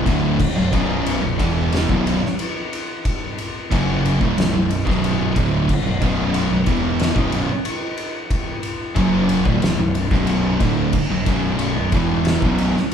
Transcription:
0.06 fingered electric bass D1, distorted electric guitar D2 A2 D3, kick, ride
0.40 kick, crash
0.56 fingered electric bass B0, distorted electric guitar B1 F#2
0.72 fingered electric bass B0, distorted electric guitar B1 F#2 B2, kick, ride
1.06 ride
1.23 fingered electric bass B0, distorted electric guitar B1 F#2
1.38 fingered electric bass E1, distorted electric guitar E2 B2 E3, kick, ride
1.72 snare, ride
1.87 fingered electric bass B0, distorted electric guitar B1 F#2 B2, kick
2.07 ride
2.26 snare
2.39 ride
2.73 ride
3.05 kick, ride
3.38 ride
3.71 fingered electric bass F#1, distorted electric guitar F#2 C#3 F#3, kick, ride
4.05 ride
4.21 fingered electric bass D1, distorted electric guitar D2 A2, kick
4.36 fingered electric bass B0, distorted electric guitar B1 F#2, snare, ride
4.53 fingered electric bass B0, distorted electric guitar B1 F#2
4.70 ride
4.87 fingered electric bass B0, distorted electric guitar B1 F#2 B2, kick, snare
5.04 ride
5.36 fingered electric bass D1, distorted electric guitar D2 A2 D3, kick, ride
5.69 kick, crash
5.84 fingered electric bass B0, distorted electric guitar B1, overdriven electric guitar F#2
5.88 distorted electric guitar F#2
6.02 fingered electric bass B0, distorted electric guitar B1 F#2 B2, kick, ride
6.34 ride
6.51 fingered electric bass B0, distorted electric guitar B1 F#2
6.66 fingered electric bass E1, distorted electric guitar E2 B2 E3, kick, ride
6.99 snare, ride
7.15 fingered electric bass B0, distorted electric guitar B1 F#2 B2, kick
7.32 ride
7.65 ride
7.97 ride
8.31 kick, ride
8.63 ride
8.96 fingered electric bass F#1, distorted electric guitar F#2 C#3 F#3, kick, ride
9.29 ride
9.45 fingered electric bass D1, distorted electric guitar D2 A2, kick
9.61 fingered electric bass B0, distorted electric guitar B1 F#2, snare, ride
9.77 fingered electric bass B0, distorted electric guitar B1 F#2
9.95 ride
10.11 fingered electric bass B0, distorted electric guitar B1 F#2 B2, kick, snare
10.27 ride
10.60 fingered electric bass D1, distorted electric guitar D2 A2 D3, kick, ride
10.93 kick, crash
11.09 fingered electric bass B0, distorted electric guitar B1 F#2
11.26 fingered electric bass B0, distorted electric guitar B1 F#2 B2, kick, ride
11.59 ride
11.76 fingered electric bass B0, distorted electric guitar B1 F#2
11.92 fingered electric bass E1, distorted electric guitar E2 B2 E3, kick, ride
12.25 snare, ride
12.42 fingered electric bass B0, distorted electric guitar B1 F#2 B2, kick
12.58 ride
12.77 snare

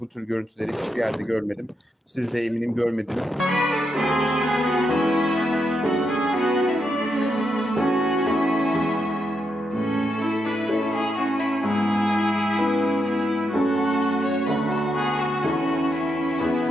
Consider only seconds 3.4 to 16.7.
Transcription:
Already playing: grand piano D2 A3 C#4 F#4, viola F#3, violin C#6
3.49 viola D4, cello B4, violin B5
3.72 cello A4, violin A5
3.94 grand piano D#2 A3 C4 F#4, viola C4, cello G#4, violin G#5
4.42 viola B3
4.66 cello F#4, violin F#5
4.89 grand piano E2 G#3 B3 B4, viola C#4, cello E4, violin E5
5.37 viola B3
5.83 grand piano F#2 A3 D4 A4, viola A3, cello F#4, violin F#5
6.09 cello G#4, violin G#5
6.33 viola B3, cello F#4, violin F#5
6.68 cello E4, violin E5
6.80 viola A3, cello D4, violin D5
7.16 cello C#4, violin C#5
7.27 cello B3, violin B4
7.65 cello A3, violin A4
7.76 grand piano E2 A3 C#4 A4, viola C#4, cello F#4, violin F#5
8.26 grand piano E2 A3 C#4 A4, cello E4, violin E5
8.74 grand piano E2 G#3 B3 B4
9.73 grand piano A2, viola C#4, cello C#4, violin A4
10.21 viola E4, cello E4
10.45 viola D4, violin B4
10.68 grand piano A3 E4 C#5, viola C#4, violin A4
10.93 violin G#4
11.16 viola C#4, cello C#4, violin F#4
11.39 violin E4
11.63 grand piano G#2, cello B3, viola E4, violin G#4
12.11 cello E4
12.57 grand piano B3 E4 B4, cello C#4
13.05 cello B3, viola E4
13.52 grand piano F#2 C#4 F#4 A4, cello A3, viola F#4, violin A4
14.23 violin C#5
14.46 grand piano D2 D4 F#4 A4, viola F#4, violin B4
14.71 violin A4
14.94 cello B3, violin G#4
15.19 violin F#4
15.43 grand piano E2 C#4 E4 A4, viola C#4, cello C#4, violin F#4
15.92 viola C#4, violin E4
16.40 grand piano E2 B3 E4 G#4, viola B3

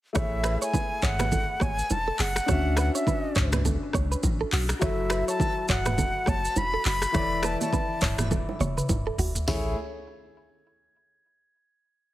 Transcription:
0.13 sub bass A1, grand piano A3 E4 G#4, clean electric guitar C#5, flute E5, finger snap, kick, cross-stick, low conga, shaker
0.18 grand piano C#5
0.44 clean electric guitar B4, finger snap, cross-stick, shaker
0.62 clean electric guitar C#5, flute G#5, shaker
0.74 clean electric guitar B4, kick, high bongo, low conga, shaker
1.02 sub bass G#1, clean electric guitar C#5, flute F#5, kick, clap, mid tom, shaker
1.19 clean electric guitar B4, finger snap, cross-stick, mid tom, low bongo, shaker
1.32 clean electric guitar A4, kick, low conga, shaker
1.60 sub bass G#1, clean electric guitar C#5, flute G#5, kick, cross-stick, low bongo, shaker
1.78 clean electric guitar B4, shaker
1.90 sub bass E1, flute A5, high bongo, shaker
2.08 clean electric guitar A4
2.19 sub bass F#1, clean electric guitar G#4, flute F#5, clap, open hi-hat, shaker
2.36 finger snap, cross-stick, shaker
2.46 sub bass D2, grand piano C#4 D4 F#4, clean electric guitar C#5, finger snap, kick, cross-stick, low conga, shaker
2.51 grand piano E5
2.77 clean electric guitar B4, flute F#5, finger snap, cross-stick, shaker
2.95 clean electric guitar C#5, flute E5, shaker
3.07 clean electric guitar B4, kick, high bongo, low conga, shaker
3.35 sub bass C#2, clean electric guitar C#5, kick, clap, mid tom, shaker
3.52 clean electric guitar B4, finger snap, cross-stick, mid tom, low bongo, shaker
3.65 clean electric guitar A4, kick, low conga, shaker
3.93 sub bass C#2, clean electric guitar C#5, kick, cross-stick, low bongo, shaker
4.12 clean electric guitar B4, shaker
4.23 sub bass A1, kick, high bongo, shaker
4.41 clean electric guitar A4
4.52 sub bass B1, clean electric guitar F#4, clap, open hi-hat, shaker
4.69 finger snap, cross-stick, shaker
4.79 sub bass F#1, grand piano F#3 E4 F#4, clean electric guitar C#5, flute E5, finger snap, kick, cross-stick, low conga, shaker
4.84 grand piano A4
5.10 clean electric guitar B4, finger snap, cross-stick, shaker
5.28 clean electric guitar C#5, flute A5, shaker
5.40 clean electric guitar B4, kick, high bongo, low conga, shaker
5.68 sub bass E1, clean electric guitar C#5, flute F#5, kick, clap, mid tom, shaker
5.86 clean electric guitar B4, finger snap, cross-stick, mid tom, low bongo, shaker
5.98 clean electric guitar A4, kick, low conga, shaker
6.26 sub bass F#1, clean electric guitar C#5, flute A5, kick, cross-stick, low bongo, shaker
6.45 clean electric guitar B4, shaker
6.56 sub bass E1, flute B5, high bongo, shaker
6.74 clean electric guitar A4
6.85 sub bass F#1, clean electric guitar F#4, flute B5, clap, open hi-hat, shaker
7.02 finger snap, cross-stick, shaker
7.12 sub bass E1, grand piano E3 E4 A4, clean electric guitar C#5, finger snap, kick, cross-stick, low conga, shaker
7.17 grand piano D5
7.43 clean electric guitar B4, flute A5, finger snap, cross-stick, low bongo, shaker
7.61 clean electric guitar C#5, flute A5, low bongo, shaker
7.73 clean electric guitar B4, kick, high bongo, low conga, shaker
8.01 sub bass D1, clean electric guitar C#5, kick, clap, mid tom, open hi-hat, shaker
8.18 clean electric guitar B4, finger snap, cross-stick, mid tom, low bongo, shaker
8.31 clean electric guitar A4, kick, high tom, high bongo, low conga, shaker
8.49 high bongo
8.60 sub bass E1, clean electric guitar C#5, mid tom, low bongo, shaker
8.77 clean electric guitar B4, mid tom, shaker
8.89 sub bass D1, kick, mid tom, high bongo, shaker
9.07 clean electric guitar A4
9.18 sub bass E1, clean electric guitar F#4, floor tom, open hi-hat, shaker
9.35 floor tom, shaker
9.48 sub bass A1, grand piano A3 E4 G#4 C#5, clean electric guitar E4, snare, floor tom, open hi-hat, low conga

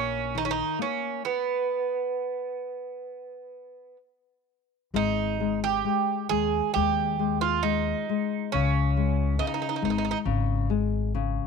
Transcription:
Already playing: upright bass A#1, nylon-string guitar A#3, bouzouki C#4
0.35 nylon-string guitar D#3, bouzouki D#4
0.45 bouzouki C#4
0.51 bouzouki D#4
0.79 nylon-string guitar A#3, bouzouki C#4
1.25 bouzouki B3
4.94 upright bass G#1, nylon-string guitar G#3, bouzouki D#4
5.40 nylon-string guitar G#3
5.64 bouzouki G4
5.85 nylon-string guitar G#3
6.29 upright bass D#2, nylon-string guitar G#3, bouzouki G#4
6.74 upright bass D#2, nylon-string guitar G#3, bouzouki G4
7.19 nylon-string guitar G#3
7.41 bouzouki F4
7.63 nylon-string guitar G#3, bouzouki D#4
8.09 nylon-string guitar G#3
8.52 upright bass C#2, nylon-string guitar C#3, bouzouki C#4
8.97 nylon-string guitar G#3
9.39 nylon-string guitar C#3, bouzouki D#4
9.47 bouzouki D#4
9.54 bouzouki D#4
9.62 bouzouki D#4
9.69 bouzouki D#4
9.76 bouzouki D#4
9.82 upright bass G#1, nylon-string guitar G#3, bouzouki D#4
9.90 bouzouki D#4
9.98 bouzouki D#4
10.05 bouzouki D#4
10.11 bouzouki D#4
10.25 upright bass G#1, nylon-string guitar C#3
10.70 nylon-string guitar G#3
11.15 nylon-string guitar C#3

